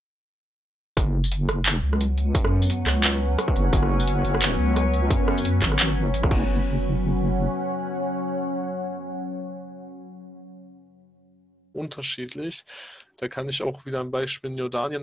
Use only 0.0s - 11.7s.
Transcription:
0.97 1.47 F#1 loud
0.97 6.29 F#3 medium
0.97 6.49 B3 medium
0.97 6.49 B4 medium
0.97 kick loud
0.97 cross-stick medium
0.97 closed hi-hat medium
1.24 tambourine medium
1.32 6.31 C#4 medium
1.32 closed hi-hat medium
1.48 1.82 F#1 loud
1.48 cross-stick medium
1.48 closed hi-hat soft
1.64 6.32 F#5 medium
1.64 clap loud
1.64 closed hi-hat medium
1.70 6.32 C#5 medium
1.83 2.33 C#2 loud
1.93 cross-stick medium
2.01 closed hi-hat medium
2.18 closed hi-hat soft
2.34 2.85 F#2 loud
2.34 kick loud
2.34 closed hi-hat medium
2.45 cross-stick medium
2.62 tambourine medium
2.70 closed hi-hat medium
2.86 3.37 C#2 loud
2.86 cross-stick medium
2.86 clap medium
2.86 closed hi-hat soft
3.04 clap loud
3.04 closed hi-hat medium
3.04 tambourine medium
3.38 cross-stick medium
3.38 closed hi-hat medium
3.48 kick loud
3.55 3.71 F#1 loud
3.55 closed hi-hat soft
3.73 4.23 F#1 loud
3.73 kick loud
3.73 closed hi-hat medium
3.83 cross-stick medium
4.00 tambourine medium
4.08 closed hi-hat medium
4.24 4.57 F#1 loud
4.24 closed hi-hat soft
4.35 cross-stick medium
4.42 clap loud
4.42 closed hi-hat medium
4.58 5.09 C#2 loud
4.76 cross-stick medium
4.76 closed hi-hat medium
4.94 closed hi-hat soft
5.10 5.61 F#2 loud
5.10 kick loud
5.10 closed hi-hat medium
5.28 cross-stick medium
5.38 tambourine medium
5.45 closed hi-hat medium
5.62 6.13 G#1 loud
5.62 kick medium
5.62 clap medium
5.62 closed hi-hat soft
5.72 cross-stick medium
5.79 clap loud
5.79 closed hi-hat medium
5.79 tambourine medium
6.13 6.30 G#1 loud
6.13 closed hi-hat medium
6.23 kick loud
6.23 cross-stick medium
6.31 7.48 F#1 loud
6.31 10.00 F#3 medium
6.31 kick loud
6.31 crash medium
6.37 10.00 C#4 medium
6.59 10.00 C#5 medium
6.64 10.00 F#5 medium

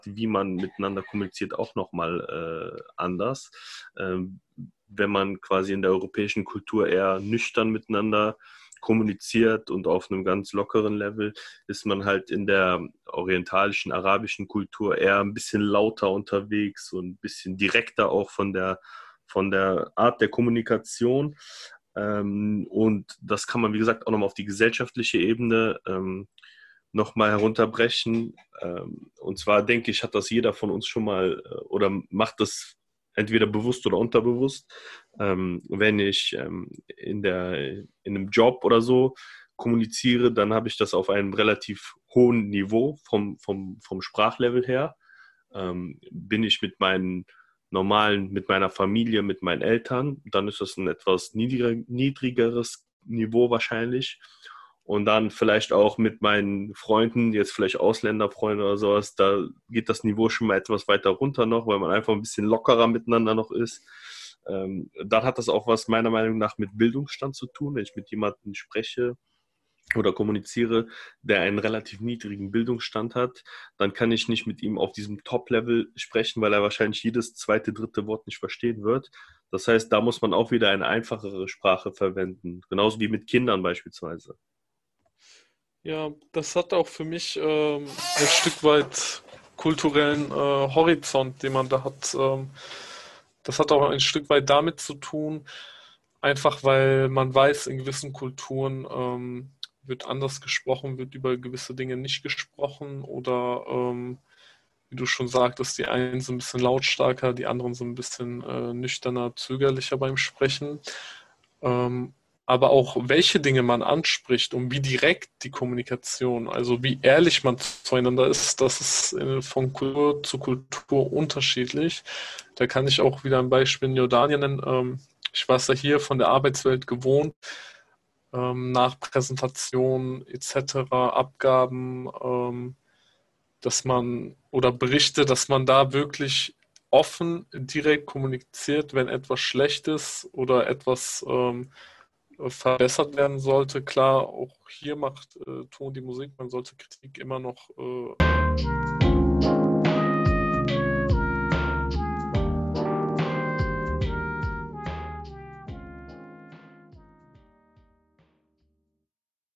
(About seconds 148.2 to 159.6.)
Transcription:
148.20 148.61 D#2 medium
148.20 148.61 C5 loud
148.20 clap medium
148.58 shaker soft
148.61 148.99 C2 loud
148.61 149.00 A#4 medium
148.61 shaker soft
148.86 shaker soft
149.00 149.41 C#2 loud
149.00 149.33 D#3 medium
149.00 149.33 G#3 medium
149.00 149.34 C4 medium
149.00 149.34 C#4 medium
149.00 149.35 F4 loud
149.00 kick loud
149.00 closed hi-hat medium
149.00 shaker medium
149.42 150.60 D#3 medium
149.42 150.61 G#3 medium
149.42 shaker medium
149.44 150.61 C4 medium
149.44 150.62 C#4 medium
149.44 150.62 F4 medium
149.44 shaker soft
149.84 150.72 D#5 loud
149.84 snare loud
149.84 clap medium
149.84 closed hi-hat medium
149.84 shaker medium
150.25 kick medium
150.25 shaker medium
150.27 shaker soft
150.53 151.48 C2 medium
150.53 shaker soft
150.68 151.14 C#5 loud
150.68 closed hi-hat medium
150.68 shaker medium
151.08 kick medium
151.08 shaker soft
151.12 151.97 A#4 loud
151.50 151.91 C#2 loud
151.50 snare loud
151.50 clap medium
151.50 closed hi-hat medium
151.50 shaker medium
151.91 shaker soft
151.93 152.33 D2 loud
151.93 152.36 G#4 medium
151.93 shaker soft
152.19 shaker medium
152.32 152.74 D#2 loud
152.32 152.66 D#3 medium
152.32 152.66 G3 medium
152.32 152.67 A#3 medium
152.32 152.67 D4 medium
152.32 kick loud
152.32 closed hi-hat medium
152.32 shaker medium
152.37 152.68 G4 medium
152.74 153.93 D#3 medium
152.74 153.93 G3 medium
152.74 153.94 A#3 medium
152.74 153.94 D4 medium
152.74 shaker medium
152.79 152.86 F#4 medium
152.85 153.98 G4 loud
153.17 snare loud
153.17 clap medium
153.17 closed hi-hat medium
153.17 shaker medium
153.22 154.07 C5 loud
153.59 kick medium
153.59 shaker soft
153.59 shaker medium
153.86 154.81 D2 medium
153.86 shaker medium
154.01 kick medium
154.01 closed hi-hat medium
154.01 shaker medium
154.05 154.75 A#4 loud
154.42 kick medium
154.42 shaker soft
154.73 155.30 G#4 loud
154.84 155.27 D#2 loud
154.84 snare loud
154.84 clap medium
154.84 closed hi-hat medium
154.84 shaker medium
155.25 shaker soft
155.27 155.66 C2 loud
155.27 155.72 G4 loud
155.27 shaker soft
155.53 shaker soft
155.66 156.08 C#2 loud
155.66 155.99 D#3 medium
155.66 156.00 G#3 medium
155.66 156.00 C4 medium
155.66 156.01 C#4 medium
155.66 kick loud
155.66 closed hi-hat medium
155.66 shaker medium
155.70 156.01 F4 medium
155.70 156.97 F4 loud
156.07 157.26 D#3 medium
156.07 157.27 G#3 medium
156.07 157.27 C4 medium
156.07 157.28 C#4 medium
156.07 shaker medium
156.12 157.28 F4 medium
156.50 snare loud
156.50 clap medium
156.50 closed hi-hat medium
156.50 shaker medium
156.92 158.61 D#4 medium
156.92 kick medium
156.92 shaker soft
156.92 shaker medium
157.20 157.34 C2 medium
157.20 shaker medium
157.33 158.14 D#2 medium
157.33 158.70 G3 medium
157.33 158.70 A#3 medium
157.33 158.69 D#4 medium
157.33 158.71 D5 medium
157.33 kick medium
157.33 closed hi-hat medium
157.33 shaker medium
157.37 158.71 G4 medium
157.76 kick medium
157.76 closed hi-hat soft
157.76 shaker soft
158.18 158.58 D2 medium
158.18 snare loud
158.18 clap medium
158.18 closed hi-hat medium
158.18 shaker medium
158.58 158.99 D2 loud
158.58 shaker soft
158.61 shaker soft
158.87 shaker soft

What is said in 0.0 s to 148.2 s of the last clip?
wie man miteinander kommuniziert, auch nochmal äh, anders. Ähm, wenn man quasi in der europäischen Kultur eher nüchtern miteinander kommuniziert und auf einem ganz lockeren Level ist man halt in der orientalischen, arabischen Kultur eher ein bisschen lauter unterwegs und ein bisschen direkter auch von der, von der Art der Kommunikation. Ähm, und das kann man, wie gesagt, auch nochmal auf die gesellschaftliche Ebene ähm, nochmal herunterbrechen. Ähm, und zwar denke ich, hat das jeder von uns schon mal äh, oder macht das entweder bewusst oder unterbewusst. Ähm, wenn ich ähm, in, der, in einem Job oder so kommuniziere, dann habe ich das auf einem relativ hohen Niveau vom, vom, vom Sprachlevel her. Ähm, bin ich mit meinen normalen, mit meiner Familie, mit meinen Eltern, dann ist das ein etwas niedriger, niedrigeres Niveau wahrscheinlich. Und dann vielleicht auch mit meinen Freunden, jetzt vielleicht Ausländerfreunde oder sowas, da geht das Niveau schon mal etwas weiter runter noch, weil man einfach ein bisschen lockerer miteinander noch ist. Ähm, dann hat das auch was meiner Meinung nach mit Bildungsstand zu tun. Wenn ich mit jemandem spreche, oder kommuniziere, der einen relativ niedrigen Bildungsstand hat, dann kann ich nicht mit ihm auf diesem Top-Level sprechen, weil er wahrscheinlich jedes zweite, dritte Wort nicht verstehen wird. Das heißt, da muss man auch wieder eine einfachere Sprache verwenden, genauso wie mit Kindern beispielsweise. Ja, das hat auch für mich ähm, ein Stück weit kulturellen äh, Horizont, den man da hat. Ähm, das hat auch ein Stück weit damit zu tun, einfach weil man weiß, in gewissen Kulturen ähm, wird anders gesprochen, wird über gewisse Dinge nicht gesprochen oder ähm, wie du schon sagtest, die einen sind ein bisschen lautstarker, die anderen sind ein bisschen äh, nüchterner, zögerlicher beim Sprechen. Ähm, aber auch welche Dinge man anspricht und wie direkt die Kommunikation, also wie ehrlich man zueinander ist, das ist von Kultur zu Kultur unterschiedlich. Da kann ich auch wieder ein Beispiel in Jordanien nennen. Ähm, ich war es ja hier von der Arbeitswelt gewohnt, ähm, nach Präsentation etc., Abgaben, ähm, dass man oder Berichte, dass man da wirklich offen direkt kommuniziert, wenn etwas schlecht ist oder etwas ähm, verbessert werden sollte. Klar, auch hier macht äh, Ton die Musik, man sollte Kritik immer noch äh,